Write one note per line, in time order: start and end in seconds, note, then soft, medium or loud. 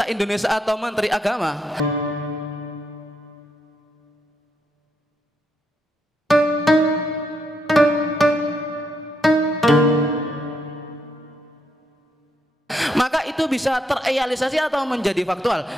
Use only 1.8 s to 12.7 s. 1.80 4.45 D3 soft
1.80 4.02 D4 medium
6.30 6.73 D4 medium
6.67 7.69 D#4 medium
7.69 7.82 D#4 soft
7.76 8.20 D4 medium
8.21 9.30 D4 medium
9.24 9.69 D#4 medium
9.63 10.04 A#3 medium
9.68 12.69 D3 soft
10.04 10.19 B3 medium
10.19 10.35 C4 medium
10.35 10.51 C#4 medium
10.51 12.34 D4 medium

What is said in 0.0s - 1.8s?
Indonesia atau menteri agama